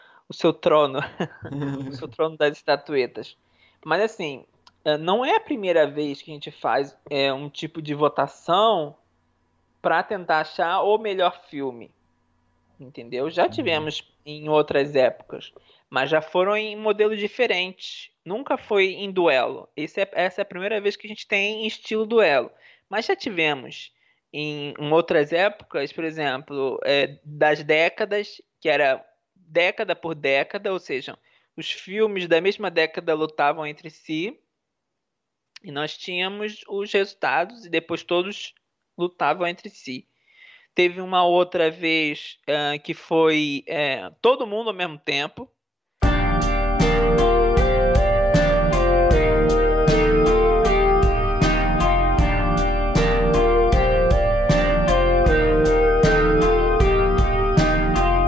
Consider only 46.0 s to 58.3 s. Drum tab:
HH |xxxxxxxx|xxxxxxxx|xxxxxxxx|xxxxxxxx|
SD |--o---o-|--o---o-|--o---o-|--o---o-|
BD |o---oo--|o----o--|o---oo--|o---oo--|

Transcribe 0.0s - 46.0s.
o seu trono. o seu trono das estatuetas. Mas assim, eh, não é a primeira vez que a gente faz é, um tipo de votação para tentar achar o melhor filme. Entendeu? Já uhum. tivemos em outras épocas, mas já foram em modelos diferentes. Nunca foi em duelo. É, essa é a primeira vez que a gente tem em estilo duelo. Mas já tivemos em, em outras épocas, por exemplo, é, das décadas, que era década por década, ou seja, os filmes da mesma década lutavam entre si. E nós tínhamos os resultados e depois todos lutavam entre si. Teve uma outra vez uh, que foi uh, todo mundo ao mesmo tempo.